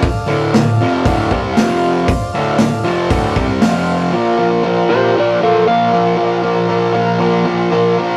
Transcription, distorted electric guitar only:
\new Staff \with { instrumentName = "Distorted electric guitar" } { \clef bass \time 4/4 \key bes \lydian \tempo 4 = 117 r8 <d, a, d>8 <d, a,>8 <f, c f>8 <d, a, d>8 <c g c'>8 <f, c f>4 | r8 <d, a, d>8 <d, a,>8 <f, c f>8 <d, a, d>8 <c g c'>8 <f, c f>4 | <bes, f bes>8 <bes, f bes>8 <bes, f bes>8 <bes, f bes>8 <bes, f bes>8 <bes, f bes>8 <bes, f bes>8 <bes, f bes>8 | <bes, f bes>8 <bes, f bes>8 <bes, f bes>8 <bes, f bes>8 <bes, f bes>8 <bes, f bes>8 <bes, f bes>8 <bes, f bes>8 | }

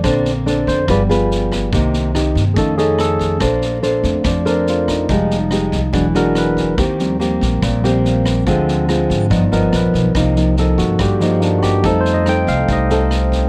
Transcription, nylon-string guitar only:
\new Staff \with { instrumentName = "Nylon-string guitar" } { \time 4/4 \key bes \major \tempo 4 = 142 << { <d' a' c''>8 r8 <d' a' c''>4 <f' aes' b'>8 <f' aes' b'>4. | <bes ees' g'>4 <bes ees' g'>8 r8 <cis' ees' a'>8 <cis' ees' a'>4. | <d' a' c''>4 <d' a' c''>4. <d' a' c''>4. | <aes ees' g'>8 r8 <aes ees' g'>8 r8 <gis d' fis'>8 <gis d' fis'>4. |
<bes c' g'>4 <bes c' g'>4. <bes c' g'>4. | <aes c' f'>4 <aes c' f'>4 <f b dis'>8 <f b dis'>4. | <f bes ees'>4 <f bes ees'>4 r8 <f bes ees'>4. | <c' ees' a'>4 <c' ees' a'>4 r8 <c' ees' a'>4. | } \\ { bes2 g2 | c2 f2 | bes2 f2 | f2 e2 |
ees2 bes,2 | d2 g,2 | c2 g,2 | f2 c2 | } >> }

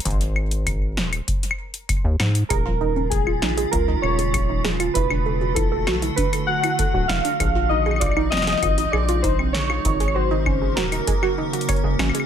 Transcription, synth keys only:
\new Staff \with { instrumentName = "Synth keys" } { \time 4/4 \key aes \major \tempo 4 = 98 r1 | bes'4 aes'4 bes'8 des''4 r8 | b'4 a'4 b'8 fis''4 f''8~ | f''8 ees''8 d''8 ees''4 d''8 c''8 des''8~ |
des''8 c''4 bes'2 r8 | }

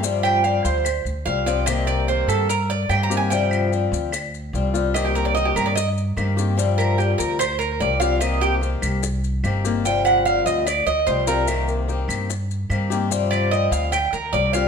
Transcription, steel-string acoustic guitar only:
\new Staff \with { instrumentName = "Steel-string acoustic guitar" } { \time 4/4 \key c \minor \tempo 4 = 147 <c f g c' f'>4 <f g c' f'>4 r4 <f g c' f'>8 <f g c' f'>8 | <c ees bes c' g'>4 <ees bes c' g'>4 r4 <ees bes c' g'>8 <ees bes c' g'>8 | <c f g c' f'>4 <f g c' f'>4 r4 <f g c' f'>8 <f g c' f'>8 | <c ees bes c' g'>4 <ees bes c' g'>4 r4 <ees bes c' g'>8 <ees bes c' g'>8 |
<c f g c' f'>4 <f g c' f'>4 r4 <f g c' f'>8 <f g c' f'>8 | <c ees bes c' g'>4 <ees bes c' g'>4 r4 <ees bes c' g'>8 <ees bes c' g'>8 | <c f g c' f'>4 <f g c' f'>4 r4 <f g c' f'>8 <f g c' f'>8 | <c ees bes c' g'>4 <ees bes c' g'>4 r4 <ees bes c' g'>8 <ees bes c' g'>8 |
<c f g c' f'>4 <f g c' f'>4 r4 <f g c' f'>8 <f g c' f'>8 | }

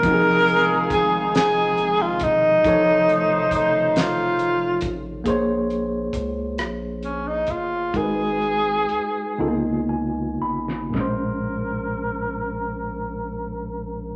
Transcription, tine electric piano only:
\new Staff \with { instrumentName = "Tine electric piano" } { \time 6/8 \key bes \minor \tempo 4. = 45 << { r2. | r2. | r2. | r2 aes''8 ces'''8 |
r2. | } \\ { <f c' ees' ges' aes'>2. | <f ees' a' des''>2. | <bes aes' c'' des''>2. | <aes ees' ges' bes' ces''>4. <des bes ces' ees' f' a'>4. |
<bes, aes des' c''>2. | } >> }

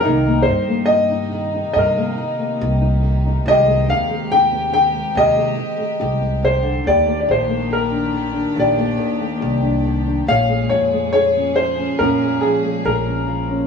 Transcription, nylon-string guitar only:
\new Staff \with { instrumentName = "Nylon-string guitar" } { \time 4/4 \key ees \major \tempo 4 = 70 << { <ees bes ees' g'>16 bes8 bes16 g'16 ees'8 ees'8 bes8 bes16 g'16 ees'8 ees'16 | <ees aes c' g'>16 aes8 aes16 g'16 c'8 c'8 aes8 aes16 g'16 c'8. | r16 bes8 bes16 g'16 d'8 d'8 bes8 bes16 g'16 d'8 d'16 | r16 aes8 aes16 aes'16 des'8 des'8 aes8 aes16 aes'16 des'8 des'16 | } \\ { c8 ees4 ees8 c8 ees4 ees8 | c8 ees4 ees8 c8 ees4 c16 d16 | ees,8 ees4 ees8 ees,8 ees4 ees8 | bes,8 f4 f8 bes,8 f4 f8 | } >> }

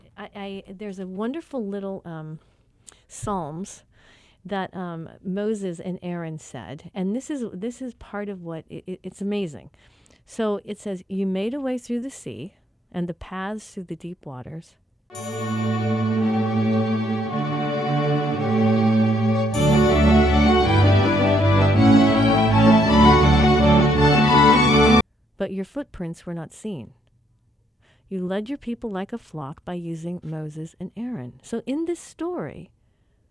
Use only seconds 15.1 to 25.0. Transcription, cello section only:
\new Staff \with { instrumentName = "Cello section" } { \clef bass \time 3/4 \key d \major \tempo 4 = 164 a,2.~ | a,2. | d2. | a,2~ a,8 r8 |
d,4 d,4 d,4 | g,4 g,4 g,4 | a,4 a,4 a,4 | d,4 d,4 d,4 |
\key b \dorian d,4 d,4 d,4 | }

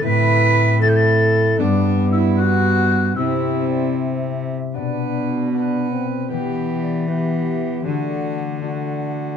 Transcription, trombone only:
\new Staff \with { instrumentName = "Trombone" } { \time 6/8 \key b \phrygian \tempo 4. = 77 e'4. e'4. | b2. | c'2~ c'8 r8 | d'4. d'8. c'8. |
b4. b4. | d'4. d'4. | }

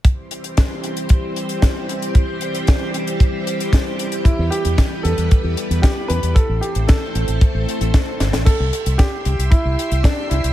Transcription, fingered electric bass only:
\new Staff \with { instrumentName = "Fingered electric bass" } { \clef bass \time 4/4 \key c \major \tempo 4 = 114 r1 | r1 | r16 e,16 r16 e,16 r8 e,16 e,16 r16 e,16 r16 e,16 r8 e,16 e,16 | r16 a,,16 r16 a,,16 r8 a,,16 a,,16 r16 a,,16 r16 a,,16 r8 g,,16 a,,16 |
r16 c,16 r16 c,16 r8 c,16 c,16 r16 c,16 r16 c,16 r8 c,16 c,16 | }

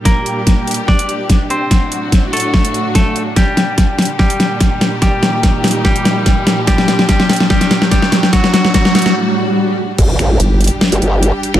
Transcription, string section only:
\new Staff \with { instrumentName = "String section" } { \time 4/4 \key g \minor \tempo 4 = 145 << { <bes, g g'>1 | <a, fis fis'>1 | <bes, g g'>1~ | <bes, g g'>1~ |
<bes, g g'>1 | <a, fis fis'>1 | <g g'>1 | } \\ { d'1~ | d'1~ | d'1 | ees'1 |
d'1~ | d'1 | d'1 | } >> }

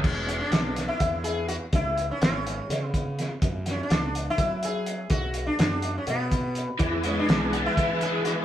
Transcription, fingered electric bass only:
\new Staff \with { instrumentName = "Fingered electric bass" } { \clef bass \time 7/8 \key e \mixolydian \tempo 4 = 124 e,,4 b,,4 e,4. | cis,4 gis,,4 cis4. | fis,4 cis,4 fis4. | b,,4 fis,4 b,4. |
e,4 b,,4 e4. | }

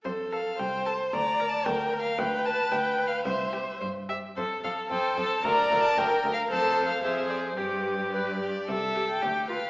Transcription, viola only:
\new Staff \with { instrumentName = "Viola" } { \time 2/4 \key f \major \tempo 4 = 112 a'4 c''4 | d''4 bes'4 | b'2 | c''4 c''8 e''8 |
r4 c''4 | d''4 bes'4 | \key c \major a'4 aes'4 | g'4 b'8 g'8 |
r8 g'8 r8 f'8 | }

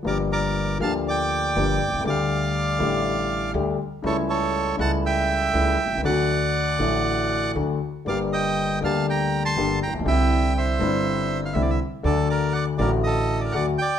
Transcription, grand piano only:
\new Staff \with { instrumentName = "Grand piano" } { \clef bass \time 4/4 \key g \minor \tempo 4 = 120 <g,, g, f bes d' g'>4. <d, d f bes d' g'>4. <g,, g, f bes d' g'>8 r32 b,,32 c,32 cis,32 | <d, d g a g'>4. <a,, a, d g a g'>4. <d, d g a g'>8 r8 | <cis, cis g a e'>4. <cis, cis g a e'>4. <cis, cis g a e'>8 r32 b,,32 c,32 cis,32 | <d, d fis a fis'>4. <a,, a, d fis a fis'>4. <d, d fis a fis'>8 r8 |
<g,, g, d g bes g'>4. <d, d g bes g'>4. <g,, g, d g bes g'>8 r32 a,,32 bes,,32 b,,32 | <c, c d g c' e'>4. <g,, g, d g c' e'>4. <c, c d g c' e'>8 r8 | <d, d fis a fis'>4. <a,, a, d fis a fis'>4. <d, d fis a fis'>8 r8 | }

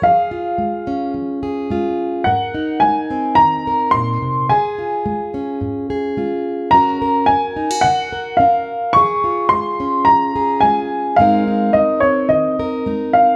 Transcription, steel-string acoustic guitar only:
\new Staff \with { instrumentName = "Steel-string acoustic guitar" } { \time 4/4 \key des \major \tempo 4 = 108 << { aes'8 f'4 des'4 aes'8 f'4 | bes'8 ees'4 c'4 bes'4. | aes'8 f'4 des'4 aes'8 f'4 | <des' ges' bes'>8 bes'4 ees'16 ges'8. bes'8 bes'4 |
aes'8 f'4 des'4 aes'8 f'4 | <aes c' ees' bes'>8 ees'4 c'4 bes'8 ees'4 | } \\ { f4 aes4 f4 aes4 | aes,4 aes4 ees4 bes,8 c8 | des4 aes4 aes,4 aes4 | ges4 r4 des4 des'4 |
f4 aes4 f4 aes4 | aes,4 aes4 ees4 aes4 | } >> }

